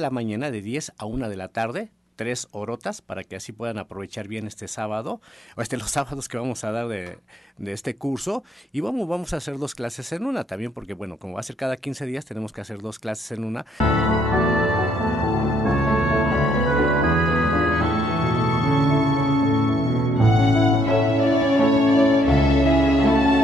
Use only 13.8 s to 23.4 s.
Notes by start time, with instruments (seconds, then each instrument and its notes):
Already playing: cello section D2, grand piano D2, oboe A4, violin section B5
13.83 grand piano A2
13.95 cello section F#2
14.07 grand piano A3
14.32 cello section E2, grand piano F#4, oboe D5, violin section A5
14.56 grand piano A4
14.66 cello section F#2
14.78 grand piano F#4
14.99 cello section E2, grand piano A3
15.22 grand piano A2
15.32 cello section D2
15.43 grand piano A3
15.65 grand piano C#2, cello section C#2, oboe C#5, violin section A5
15.87 grand piano A3
15.99 cello section E2
16.11 grand piano E4 A4
16.32 grand piano D2, cello section D2, violin section B5
16.55 grand piano B3
16.66 cello section D3, oboe B4
16.77 grand piano D4 F#4
17.02 cello section E2, grand piano E2, oboe G#4, violin section B5
17.28 grand piano B3
17.40 cello section G#2
17.53 grand piano D4 F4
17.80 cello section A2, grand piano A2, oboe A4, violin section C#6
18.08 grand piano E3
18.23 cello section B2
18.36 grand piano A3
18.63 cello section D3, grand piano C#4
18.90 grand piano E4
19.04 cello section C#3
19.16 grand piano C#4
19.42 cello section A2, grand piano A3
19.69 grand piano E3
19.82 cello section B2
19.95 grand piano A3
20.19 double bass section A1, cello section A2, grand piano A2, violin section F#5
20.38 grand piano C#4
20.55 grand piano E4
20.73 grand piano C#4
20.88 viola section C#4 E4, grand piano A4, violin section C#5 E5
21.09 grand piano C#4
21.22 grand piano E4, violin section D5
21.42 grand piano C#4
21.58 grand piano A3, viola section C#4 E4, violin section C#5
21.76 grand piano C#4
21.92 grand piano E4, violin section D5
22.10 grand piano C#4
22.27 grand piano C#2, cello section C#2, double bass section C#2, violin section A4 E5
22.46 grand piano C#4
22.66 grand piano E4, violin section G#4
22.85 grand piano C#4
23.04 viola section A3 E4, violin section F#4 A5, grand piano A4
23.24 grand piano C#4
23.40 grand piano E4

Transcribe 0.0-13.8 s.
la mañana, de 10 a 1 de la tarde tres orotas para que así puedan aprovechar bien este sábado, o este los sábados que vamos a dar de, este curso. Y vamos, vamos a hacer dos clases en una también, porque bueno, como va a ser cada 15 días, tenemos que hacer dos clases en una.